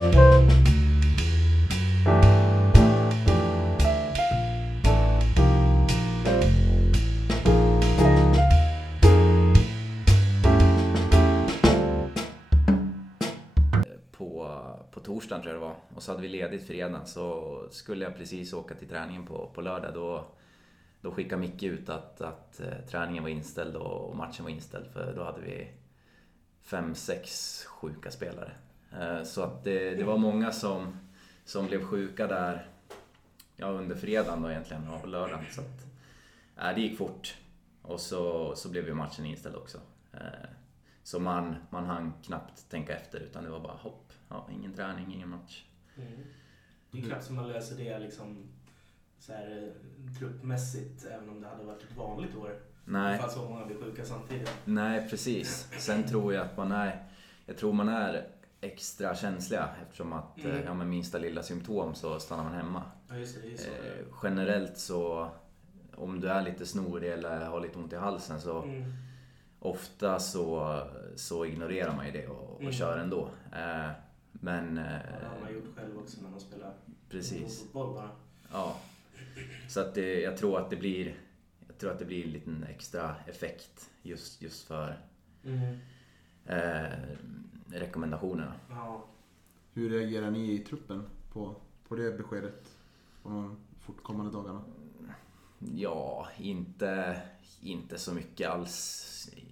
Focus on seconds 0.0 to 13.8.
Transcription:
Already playing: upright bass F2, grand piano G3 C4 F4 A4, flugelhorn D5
0.12 upright bass C2, trombone E3, kick, ride
0.17 flugelhorn C5
0.31 snare
0.48 snare
0.65 upright bass D2, kick, hi-hat pedal, ride
1.02 ride
1.17 upright bass E2, kick, ride
1.70 upright bass F#2, kick, hi-hat pedal, ride
2.06 grand piano E3 A3 D4 G4
2.22 upright bass G2, kick, ride
2.74 upright bass A2, grand piano E3 A3 D4 G4, kick, hi-hat pedal, ride
3.11 ride
3.26 upright bass F2, grand piano E3 A3 D4 G4, kick, ride
3.79 upright bass D2, kick, hi-hat pedal, ride
3.85 grand piano E5
4.15 grand piano F5, muted upright bass stroke, ride
4.31 upright bass A#1, kick
4.84 upright bass A1, grand piano E3 A3 D4 A4, kick, hi-hat pedal, ride
5.21 ride
5.36 upright bass C2, grand piano F3 A#3 D#4 G4, kick, ride
5.88 upright bass A#1, kick, hi-hat pedal, ride
6.25 grand piano G3 C4 F4 C5, snare, ride
6.41 upright bass F1, kick, ride
6.93 upright bass A1, kick, hi-hat pedal, ride
7.30 snare, ride
7.45 upright bass A#1, grand piano F3 A#3 D#4 G#4, kick, ride
7.82 snare, ride
7.98 upright bass C#2, grand piano F3 A#3 D#4 G#4, kick, hi-hat pedal
8.05 grand piano D#5
8.15 snare
8.33 snare
8.38 grand piano F5
8.50 upright bass D#2, kick, ride
9.02 upright bass F2, grand piano F3 A#3 D#4 G#4, kick, hi-hat pedal, ride
9.55 upright bass A2, ride
10.07 upright bass G2, kick, snare, hi-hat pedal, ride
10.44 grand piano A3 C#4 E4 G4, kick, ride
10.59 upright bass F2, ride
10.77 snare
10.95 snare
11.11 upright bass E2, grand piano A3 C#4 E4 G4, kick, hi-hat pedal, ride
11.47 muted upright bass stroke, snare, ride
11.63 upright bass D2, grand piano G3 C4 F4 A4, snare
12.16 snare, hi-hat pedal
12.52 kick
12.68 high tom
13.21 snare, hi-hat pedal
13.57 kick
13.73 floor tom

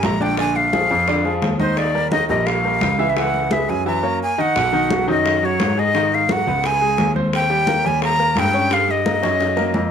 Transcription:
Already playing: grand piano G3 G4 A#4
0.03 grand piano A#1, flute A#5, high bongo, low bongo, high conga
0.21 grand piano D3 D4 D5, flute G5, high bongo, high conga
0.37 grand piano D3 D4 D5, flute G#5, high bongo, high conga
0.56 flute F5, high bongo, high conga
0.73 grand piano F3 F4 G#4, high bongo, high conga
0.91 grand piano F2, high bongo
1.08 grand piano D3 D4 D5, high bongo, high conga
1.25 grand piano F3 F4 G#4, high bongo, high conga
1.42 grand piano D#2, high bongo, low bongo, high conga
1.59 grand piano D#3 D#4 D#5, flute C5, high conga
1.77 flute D5, high bongo, high conga
1.95 grand piano G3 G4 A#4, high conga
2.11 grand piano D#3 D#4 D#5, flute D#5, high bongo, high conga
2.29 grand piano A#1 G3 G4 A#4, flute D#5, high bongo, high conga
2.46 flute F5, high bongo, high conga
2.64 grand piano G3 G4 A#4, high bongo, high conga
2.81 grand piano C#2, high bongo, low bongo, high conga
2.99 grand piano E3 E4 E5, high bongo
3.10 flute E5
3.16 grand piano E3 E4 E5, flute F#5, high bongo, high conga
3.34 high bongo, high conga
3.51 grand piano G#3 G#4 B4, flute E5, high bongo, high conga
3.69 grand piano F#2, flute G#5, high bongo
3.86 grand piano E3 E4 E5, flute A#5
4.03 grand piano A#3 A#4 C#5
4.23 flute G#5
4.38 grand piano D#3 D#4 D#5, flute F#5
4.56 grand piano B1, high bongo, high conga
4.73 grand piano D#3 D#4, high conga
4.90 grand piano F#3 F#4, high bongo, high conga
5.07 grand piano F#2 D#3 D#4, flute D#5, high bongo, high conga
5.26 high bongo, high conga
5.43 grand piano F#3 F#4, flute C#5, high bongo, high conga
5.60 grand piano G#2, high bongo, low bongo, high conga
5.77 grand piano G#3 G#4, flute D#5, high bongo
5.94 grand piano D#3 D#4, high bongo, high conga
6.12 flute F5, high bongo, high conga
6.29 grand piano F#3 F#4, flute F#5, high bongo, high conga
6.46 grand piano C#2 B3 B4, high bongo
6.64 flute G#5, high bongo, high conga
6.81 grand piano G#3 G#4, high bongo, high conga
6.98 grand piano D#2, high bongo, low bongo, high conga
7.16 grand piano C4 C5, high conga
7.33 flute G5, high bongo, high conga
7.50 grand piano G3 G4, high conga
7.67 grand piano A#3 A#4, high bongo, high conga
7.84 grand piano D#2 G3 G4, flute G#5, high bongo, high conga
8.02 flute A#5, high bongo, high conga
8.19 grand piano A#3 A#4, high bongo, high conga
8.36 grand piano G2, flute G5, high bongo, low bongo, high conga
8.54 grand piano C#4 C#5, high bongo
8.71 grand piano G3 G4, flute F5, high bongo, high conga
8.88 flute D#5, high bongo, high conga
9.06 grand piano A#3 A#4, high bongo, high conga
9.22 grand piano F#2 C#4 C#5, high bongo
9.40 high bongo, high conga
9.56 grand piano A#3 A#4, low bongo, high conga
9.74 grand piano F2, low bongo, high conga

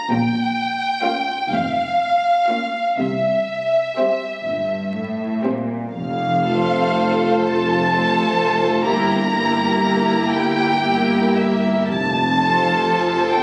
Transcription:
Already playing: violin section A#5
0.11 double bass section A#1, cello section A#2, violin section G5
1.03 viola section A#3 C#4, violin section F4 F5
1.51 double bass section F1, cello section F2, violin section F5
2.48 viola section A#3 C#4, violin section F4 F5
2.99 double bass section C2, cello section C3, violin section E5
3.98 viola section G3 C4, violin section G4 C5
4.46 double bass section G1, cello section G2
4.95 cello section A2
5.45 cello section A#2, viola section G3 C4, violin section G4 C5
5.94 double bass section F1, cello section F2, violin section F5
6.44 viola section A3 F4, violin section A4 C5
7.42 double bass section F1, cello section F2, violin section A5
7.90 viola section A3 F4, violin section A4 C5
8.84 double bass section G1, cello section G2, viola section A#3 E4, violin section G4 A#4 A#5
9.32 viola section A#3 E4, violin section G4 A#4
10.30 double bass section G1, cello section G2, violin section G5
10.81 viola section A#3 E4, violin section G4 A#4
11.35 violin section E5
11.87 double bass section F1, cello section F2, violin section A5
12.37 viola section F3 F4, violin section A4 C5
13.32 double bass section F1, cello section F2, violin section G5

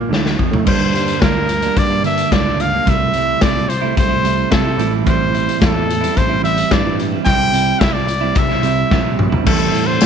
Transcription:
Already playing: clean electric guitar A#3
0.09 picked electric bass D2, clean electric guitar D3, snare
0.26 snare
0.39 picked electric bass F2, clean electric guitar F3, kick
0.51 picked electric bass A2, clean electric guitar A3, floor tom
0.65 clean electric guitar G2 D3 G3 A#3 D4, picked electric bass G2, trumpet C5, kick, crash
0.93 clean electric guitar D3 G3 A#3 D4, closed hi-hat
1.08 closed hi-hat
1.21 picked electric bass D2, clean electric guitar G2 D3 G3 A#3 D4, trumpet A#4, kick, snare, closed hi-hat
1.35 clean electric guitar G3 A#3 D4
1.49 muted clean electric guitar stroke, closed hi-hat
1.62 clean electric guitar G3 A#3 D4, closed hi-hat
1.76 picked electric bass G2, trumpet D5, kick, closed hi-hat
1.90 clean electric guitar G3 A#3 D4
2.03 clean electric guitar D3 G3 A#3 D4, trumpet E5, closed hi-hat
2.18 closed hi-hat
2.31 picked electric bass C#2, clean electric guitar G2 D3 G3 A#3 D4, trumpet D5, kick, snare, closed hi-hat
2.46 clean electric guitar G3 A#3 D4
2.60 trumpet F5, closed hi-hat
2.72 clean electric guitar G3 A#3 D4
2.85 picked electric bass C2, clean electric guitar C3 G3 A3 E4, kick, closed hi-hat
2.90 trumpet E5
3.13 clean electric guitar C3 G3 A3, closed hi-hat
3.18 clean electric guitar E4
3.41 picked electric bass C2, clean electric guitar C3 G3 A3 E4, trumpet D5, kick, snare, closed hi-hat
3.55 clean electric guitar G3 A3 E4
3.68 picked electric bass C2, trumpet C5, muted clean electric guitar stroke, closed hi-hat
3.82 clean electric guitar G3 A3 E4
3.97 picked electric bass C2, trumpet C5, kick, closed hi-hat
4.09 clean electric guitar G3 A3 E4
4.22 clean electric guitar C3 G3 A3 E4, closed hi-hat
4.49 clean electric guitar C3 G3 A3 E4, picked electric bass C3, trumpet A4, kick, snare, closed hi-hat
4.63 clean electric guitar G3 A3 E4
4.77 picked electric bass A1, clean electric guitar A2 E3 G3 C4 E4, closed hi-hat
4.90 clean electric guitar G3 C4 E4
5.04 clean electric guitar A2 E3 G3 C4 E4, kick, closed hi-hat
5.09 trumpet C5
5.31 clean electric guitar E3 G3 C4 E4, closed hi-hat
5.49 closed hi-hat
5.59 picked electric bass E2, clean electric guitar A2 E3 G3 C4 E4, kick, snare, closed hi-hat
5.65 trumpet A4
5.74 clean electric guitar G3 C4 E4
5.88 muted clean electric guitar stroke, closed hi-hat
6.01 clean electric guitar G3 C4 E4, closed hi-hat
6.16 picked electric bass A1, trumpet C5, kick, closed hi-hat
6.29 clean electric guitar G3 C4 E4
6.42 clean electric guitar E3 G3 C4 E4, trumpet E5, closed hi-hat
6.58 closed hi-hat
6.70 picked electric bass G2, clean electric guitar A2 E3 G3 C4 E4, trumpet D5, kick, snare, closed hi-hat
6.84 clean electric guitar G3 C4 E4
6.99 closed hi-hat
7.12 clean electric guitar G3 C4 E4
7.25 picked electric bass C2, clean electric guitar C3 G3 C4 E4, trumpet G5, kick, closed hi-hat
7.52 clean electric guitar C3 G3 C4 E4, closed hi-hat
7.80 picked electric bass C2, clean electric guitar C3 G3 C4 E4, trumpet E5, kick, snare, closed hi-hat
7.93 clean electric guitar G3 C4 E4, trumpet D5
8.07 picked electric bass C2, closed hi-hat
8.21 clean electric guitar C4 E4
8.25 clean electric guitar G3
8.35 picked electric bass C2, trumpet E5, kick, closed hi-hat
8.49 clean electric guitar G3 C4 E4, snare
8.62 clean electric guitar C3 G3 C4 E4, closed hi-hat
8.90 picked electric bass A#1, clean electric guitar C3 G3 C4 E4, kick, snare
9.03 clean electric guitar G3 C4 E4
9.19 mid tom
9.30 clean electric guitar G3 C4 E4, floor tom
9.44 picked electric bass A1, clean electric guitar A2 E3 G3 C4 E4, trumpet A4, kick, crash
9.60 tambourine
9.73 picked electric bass A2, closed hi-hat
9.87 clean electric guitar G3 C4 E4, trumpet C5
10.00 clean electric guitar A2 E3, snare, closed hi-hat, tambourine

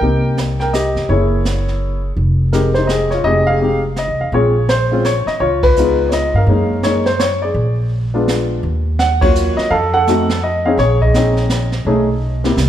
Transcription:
Already playing: grand piano A#4 G5
0.01 upright bass C2, grand piano A#3 C4 D#4 G4, brush sweep
0.37 snare, hi-hat pedal
0.60 grand piano A#4 G5, snare
0.73 grand piano G4 D#5, snare, hi-hat pedal
0.95 upright bass F1, snare
1.09 upright bass F#1, grand piano A#3 C#4 E4 G#4 C#5, brush sweep
1.45 snare, hi-hat pedal
1.68 snare
2.17 upright bass F1, brush sweep
2.53 grand piano G#3 C4 D#4 G4 A#4, snare, hi-hat pedal
2.74 grand piano D#4 C5, snare
2.87 grand piano G#4 D#5, snare, hi-hat pedal
3.10 grand piano F4 C#5, snare
3.24 upright bass F1, grand piano G#3 C4 D#4 G4 G#4 D#5, brush sweep
3.47 grand piano G#4 F5
3.61 grand piano G#3 C4 D#4 G4
3.96 grand piano D#5, snare, hi-hat pedal
4.08 upright bass C2
4.20 upright bass F2, grand piano F5
4.32 upright bass A#1, grand piano G#3 C4 C#4 F4 G#4 C#5, brush sweep
4.69 grand piano C5, snare, hi-hat pedal
4.91 grand piano G#3 C4 C#4 F4
5.05 grand piano C#5, snare, hi-hat pedal
5.26 grand piano D#5, muted upright bass stroke, snare
5.40 upright bass C#2, grand piano F4 C#5, brush sweep
5.63 grand piano B4, kick, ride
5.76 grand piano G#3 B3 D#4 F4, hi-hat pedal
6.09 grand piano C#5, snare, hi-hat pedal
6.13 grand piano D#5
6.34 upright bass G2, grand piano A#4 F5
6.47 upright bass F#2, grand piano G#3 A#3 C#4 D#4, brush sweep
6.83 grand piano G#3 A#3 C#4 D#4 C#5, snare, hi-hat pedal
7.06 grand piano C5, snare
7.19 grand piano C#5, snare, hi-hat pedal
7.42 grand piano G#4 D5
7.54 upright bass A#1, brush sweep
8.14 grand piano G#3 B3 D4 F4
8.28 snare, hi-hat pedal
8.63 upright bass D#2, brush sweep
8.99 grand piano F#5, snare, hi-hat pedal
9.21 grand piano F#3 A#3 C#4 F4 C#5, kick, ride
9.35 hi-hat pedal
9.57 grand piano D#5, muted upright bass stroke, snare
9.71 upright bass F2, grand piano A4 F5, brush sweep
9.94 grand piano A4 F#5
10.07 grand piano A3 C4 D#4 F#4, snare, hi-hat pedal
10.30 snare
10.43 grand piano D#5
10.66 grand piano C4 C#4 D#4 G#4 F5
10.78 upright bass A#1, grand piano G#4 C#5, brush sweep, snare
11.01 grand piano G#4 D#5, kick
11.14 grand piano C4 C#4 D#4 G#4, snare, hi-hat pedal
11.36 snare
11.50 snare, hi-hat pedal
11.72 snare
11.85 upright bass B1, grand piano A3 C#4 D#4 G#4, brush sweep
12.44 grand piano A#3 C4 E4 G4, snare
12.57 upright bass C2, snare, hi-hat pedal

